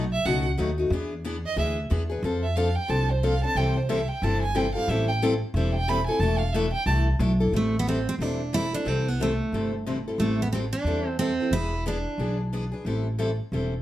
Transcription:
Already playing: upright bass B1
0.12 violin E5
0.25 upright bass C#2, steel-string acoustic guitar B2 F#3 A3 D#4 F#4, violin F#5
0.58 upright bass D#2, steel-string acoustic guitar B2 F#3 A3 D#4 F#4
0.78 steel-string acoustic guitar A3 D#4 F#4
0.90 upright bass E2, steel-string acoustic guitar E3 B3 D4 G#4
1.25 steel-string acoustic guitar E3 B3 D4 G#4
1.46 violin D#5
1.56 upright bass D2, steel-string acoustic guitar E3 B3 D4 G#4, violin E5
1.90 upright bass E2, steel-string acoustic guitar E3 B3 D4 G#4
2.10 steel-string acoustic guitar B3 D4 G#4
2.23 upright bass F2, steel-string acoustic guitar F3 C4 D4 A4
2.43 violin E5
2.56 steel-string acoustic guitar F3 C4 D4 A4, violin F5
2.75 violin G5
2.88 upright bass C2, steel-string acoustic guitar F3 C4 D4 A4, violin A5
3.11 violin C5
3.23 steel-string acoustic guitar F3 C4 D4 A4, violin F5
3.44 steel-string acoustic guitar C4 D4 A4, violin A5
3.55 upright bass C2, steel-string acoustic guitar C3 E3 G3 C4 E4 A4, violin G5
3.77 violin C5
3.89 steel-string acoustic guitar C3 E3 G3 C4 E4 A4, violin E5
4.08 violin G5
4.22 upright bass G1, steel-string acoustic guitar C3 E3 G3 C4 E4 A4, violin A5
4.42 violin G#5
4.55 steel-string acoustic guitar C3 E3 G3 C4 E4 A4, violin G5
4.75 steel-string acoustic guitar G3 C4 E4 A4, violin F5
4.88 upright bass A1, steel-string acoustic guitar E3 G3 C4 E4 A4, violin E5
5.08 violin G5
5.22 steel-string acoustic guitar E3 G3 C4 E4 A4
5.54 upright bass E1, steel-string acoustic guitar E3 G3 C4 E4 A4, violin E5
5.75 violin G5
5.88 steel-string acoustic guitar E3 G3 C4 E4 A4, violin B5
6.07 steel-string acoustic guitar E4 A4, violin G#5
6.11 steel-string acoustic guitar C4
6.19 upright bass E1, steel-string acoustic guitar E3 A3 D4 E4 A4, violin A5
6.38 violin F5
6.53 steel-string acoustic guitar E3 A3 D4 E4 A4, violin E5
6.73 violin G5
6.86 upright bass C2, steel-string acoustic guitar E3 A3 D4 E4 A4, violin A5
7.19 upright bass B1, steel-string acoustic guitar E3 A3 D4 E4 A4
7.40 steel-string acoustic guitar D4 E4 A4
7.52 upright bass A1, steel-string acoustic guitar E3 G3 C4 E4 A4
7.56 steel-string acoustic guitar A3
7.79 steel-string acoustic guitar B3
7.87 steel-string acoustic guitar E3 G3 C4 E4 A4
8.09 steel-string acoustic guitar C4
8.19 upright bass E1, steel-string acoustic guitar E3 G3 C4 D4 E4 A4
8.53 steel-string acoustic guitar E3 G3 C4 E4 A4
8.73 steel-string acoustic guitar C4 D4 E4 A4
8.85 upright bass C2, steel-string acoustic guitar C3 E3 G3 C4 E4 A4
9.08 steel-string acoustic guitar B3
9.20 steel-string acoustic guitar C3 E3 G3 A3 C4 E4 A4
9.52 upright bass G1, steel-string acoustic guitar C3 E3 G3 C4 E4 A4
9.86 steel-string acoustic guitar C3 E3 G3 C4 E4 A4
10.08 steel-string acoustic guitar G3 C4 E4 A4
10.18 upright bass A1, steel-string acoustic guitar E3 G3 A3 C4 E4 A4
10.42 steel-string acoustic guitar B3
10.53 steel-string acoustic guitar E3 G3 C4 E4 A4
10.73 steel-string acoustic guitar D4
10.84 upright bass E2, steel-string acoustic guitar E3 G3 C4 E4 A4
11.19 steel-string acoustic guitar E3 G3 C4 E4 A4
11.40 steel-string acoustic guitar C4 E4 A4
11.51 upright bass E1, steel-string acoustic guitar E3 B3 D4 E4 G#4
11.86 steel-string acoustic guitar E3 B3 D4 G#4
12.18 upright bass B1, steel-string acoustic guitar E3 B3 D4 G#4
12.53 steel-string acoustic guitar E3 B3 D4 G#4
12.72 steel-string acoustic guitar B3 D4 G#4
12.85 upright bass A1, steel-string acoustic guitar E3 G3 C4 E4 A4
13.18 steel-string acoustic guitar E3 G3 C4 E4 A4
13.52 upright bass E1, steel-string acoustic guitar E3 G3 C4 E4 A4

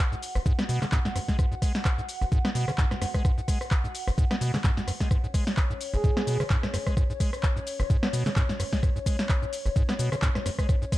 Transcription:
Already playing: analog synth pad F#5
0.12 acid bass G#2, shaker
0.23 open hi-hat, shaker
0.35 acid bass G#1, cross-stick, shaker
0.46 acid bass G#2, kick, shaker
0.59 acid bass B3, cross-stick, snare, shaker
0.69 acid bass B2, open hi-hat, shaker
0.81 acid bass C#3, cross-stick, snare, clap, shaker
0.92 acid bass G#2, kick, snare, clap, shaker
1.05 acid bass G#2, snare, shaker
1.16 acid bass F#2, cross-stick, open hi-hat, shaker
1.28 acid bass G#3, kick, snare, shaker
1.39 acid bass G#2, kick, cross-stick, shaker
1.52 acid bass G#2, shaker
1.62 acid bass G#3, kick, cross-stick, open hi-hat, shaker
1.75 snare, shaker
1.85 kick, cross-stick, clap, shaker
1.98 acid bass G#2, shaker
2.09 open hi-hat, shaker
2.21 acid bass G#1, cross-stick, shaker
2.32 acid bass G#2, kick, shaker
2.45 acid bass B3, cross-stick, snare, shaker
2.55 acid bass B2, open hi-hat, shaker
2.68 acid bass C#3, cross-stick, shaker
2.78 acid bass G#2, kick, clap, shaker
2.91 acid bass G#2, cross-stick, snare, shaker
3.02 acid bass F#2, cross-stick, snare, open hi-hat, shaker
3.14 acid bass G#3, kick, cross-stick, shaker
3.25 acid bass G#2, kick, cross-stick, shaker
3.38 acid bass G#2, shaker
3.48 acid bass G#3, kick, cross-stick, open hi-hat, shaker
3.61 cross-stick, shaker
3.71 kick, cross-stick, clap, shaker
3.84 acid bass G#2, shaker
3.95 open hi-hat, shaker
4.07 acid bass G#1, cross-stick, shaker
4.18 acid bass G#2, kick, shaker
4.31 acid bass B3, cross-stick, snare, shaker
4.41 acid bass B2, open hi-hat, shaker
4.53 acid bass C#3, cross-stick, snare, clap, shaker
4.64 acid bass G#2, kick, snare, clap, shaker
4.77 acid bass G#2, snare, shaker
4.88 acid bass F#2, cross-stick, open hi-hat, shaker
5.00 acid bass G#3, kick, snare, shaker
5.11 acid bass G#2, analog synth pad C#5, kick, cross-stick, shaker
5.24 acid bass G#2, shaker
5.34 acid bass G#3, kick, cross-stick, open hi-hat, shaker
5.47 snare, shaker
5.57 kick, cross-stick, clap, shaker
5.70 acid bass G#2, shaker
5.81 open hi-hat, shaker
5.94 acid bass G#1, soft synth lead G#4, cross-stick, shaker
6.04 acid bass G#2, kick, shaker
6.17 acid bass B3, cross-stick, snare, shaker
6.27 acid bass B2, open hi-hat, shaker
6.40 acid bass C#3, cross-stick, shaker
6.50 acid bass G#2, kick, clap, shaker
6.63 acid bass G#2, cross-stick, snare, shaker
6.74 acid bass F#2, cross-stick, snare, open hi-hat, shaker
6.87 acid bass G#3, kick, cross-stick, shaker
6.97 acid bass G#2, kick, cross-stick, shaker
7.10 acid bass G#2, shaker
7.20 acid bass G#3, kick, cross-stick, open hi-hat, shaker
7.33 cross-stick, shaker
7.43 kick, cross-stick, clap, shaker
7.56 acid bass G#2, shaker
7.67 open hi-hat, shaker
7.80 acid bass G#1, cross-stick, shaker
7.90 acid bass G#2, kick, shaker
8.03 acid bass B3, cross-stick, snare, shaker
8.13 acid bass B2, open hi-hat, shaker
8.26 acid bass C#3, cross-stick, snare, clap, shaker
8.36 acid bass G#2, kick, snare, clap, shaker
8.49 acid bass G#2, snare, shaker
8.60 acid bass F#2, cross-stick, open hi-hat, shaker
8.73 acid bass G#3, kick, snare, shaker
8.83 acid bass G#2, kick, cross-stick, shaker
8.96 acid bass G#2, shaker
9.06 acid bass G#3, kick, cross-stick, open hi-hat, shaker
9.19 snare, shaker
9.29 kick, cross-stick, clap, shaker
9.42 acid bass G#2, shaker
9.53 open hi-hat, shaker
9.66 acid bass G#1, cross-stick, shaker
9.76 acid bass G#2, kick, shaker
9.89 acid bass B3, cross-stick, snare, shaker
9.99 acid bass B2, open hi-hat, shaker
10.12 acid bass C#3, cross-stick, shaker
10.22 acid bass G#2, kick, clap, shaker
10.35 acid bass G#2, cross-stick, snare, shaker
10.46 acid bass F#2, cross-stick, snare, open hi-hat, shaker
10.59 acid bass G#3, kick, cross-stick, shaker
10.69 acid bass G#2, kick, cross-stick, shaker
10.82 acid bass G#2, shaker
10.92 acid bass G#3, kick, cross-stick, open hi-hat, shaker

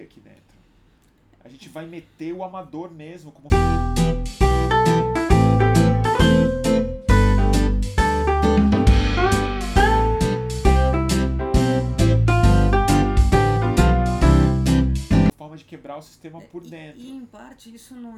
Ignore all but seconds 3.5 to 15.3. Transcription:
3.51 upright bass E1, steel-string acoustic guitar E3 B3 E4 G4, hollow-body jazz guitar G4, kick, open hi-hat
3.96 steel-string acoustic guitar E3 B3 E4 G4, closed hi-hat
4.25 open hi-hat
4.40 upright bass B1, steel-string acoustic guitar E3 B3 E4 G4, hollow-body jazz guitar G4, kick, open hi-hat
4.71 hollow-body jazz guitar A4
4.85 steel-string acoustic guitar E3 B3 E4 G4, closed hi-hat
5.15 hollow-body jazz guitar E4, open hi-hat
5.30 upright bass A1, steel-string acoustic guitar E3 A3 C4 E4 B4, hollow-body jazz guitar G4, kick, open hi-hat
5.59 upright piano B3 C4 E4 A4, hollow-body jazz guitar G4
5.75 steel-string acoustic guitar E3 A3 C4 E4 B4, closed hi-hat
6.04 hollow-body jazz guitar A4, open hi-hat
6.15 hollow-body jazz guitar B4
6.19 upright bass E1, steel-string acoustic guitar E3 A3 C4 E4 B4, hollow-body jazz guitar C5, kick, open hi-hat
6.64 steel-string acoustic guitar E3 A3 C4 E4 B4, closed hi-hat
7.08 upright bass G1, steel-string acoustic guitar G3 B3 D4 A4, hollow-body jazz guitar B4, kick, open hi-hat
7.37 upright piano A3 B3 D4 G4
7.53 steel-string acoustic guitar G3 B3 D4 A4, closed hi-hat
7.82 open hi-hat
7.98 upright bass D2, steel-string acoustic guitar G3 B3 D4 A4, hollow-body jazz guitar A4, kick, open hi-hat
8.27 hollow-body jazz guitar G4
8.42 steel-string acoustic guitar G3 B3 D4 A4, high tom
8.57 high tom
8.72 upright piano A3 B3 D4 G4, floor tom
8.87 upright bass G1, steel-string acoustic guitar G3 B3 D4 A4, kick, crash
9.17 hollow-body jazz guitar G4
9.32 upright bass G1, steel-string acoustic guitar G3 B3 D4 A4, closed hi-hat
9.61 hollow-body jazz guitar F4, open hi-hat
9.75 upright bass A1, steel-string acoustic guitar G3 B3 D4 A4, upright piano A3 B3 D4 G4, hollow-body jazz guitar A4, kick, open hi-hat
10.20 upright bass B1, steel-string acoustic guitar G3 B3 D4 A4, closed hi-hat
10.50 open hi-hat
10.65 upright bass C2, steel-string acoustic guitar C3 G3 C4 E4 G4, hollow-body jazz guitar G4, kick, open hi-hat
10.94 hollow-body jazz guitar E4
11.09 steel-string acoustic guitar C3 G3 C4 E4 G4, closed hi-hat
11.39 upright piano G3 C4 E4 G4
11.54 upright bass B1, steel-string acoustic guitar C3 G3 C4 E4 G4, kick, open hi-hat
11.98 upright bass A1, steel-string acoustic guitar C3 G3 C4 E4 G4, closed hi-hat
12.28 hollow-body jazz guitar F4, open hi-hat
12.43 upright bass G1, steel-string acoustic guitar D3 F3 B3 D4 G4, kick, open hi-hat
12.73 hollow-body jazz guitar G4
12.88 upright bass G1, steel-string acoustic guitar D3 F3 B3 D4 G4, upright piano G3 B3 D4 F4, closed hi-hat
13.17 kick, open hi-hat
13.32 upright bass A1, steel-string acoustic guitar D3 F3 B3 D4 G4, hollow-body jazz guitar G4, kick, open hi-hat
13.61 upright piano G3 B3 D4 F4
13.77 upright bass B1, steel-string acoustic guitar D3 F3 B3 D4 G4, hollow-body jazz guitar F4, closed hi-hat
14.06 open hi-hat
14.21 upright bass C2, steel-string acoustic guitar C3 E3 D4 G4, upright piano G3 C4 D4 E4, hollow-body jazz guitar E4, kick, open hi-hat
14.66 steel-string acoustic guitar C3 E3 D4 G4, closed hi-hat
14.95 open hi-hat
15.10 upright bass G1, steel-string acoustic guitar C3 E3 D4 G4, high tom
15.26 high tom

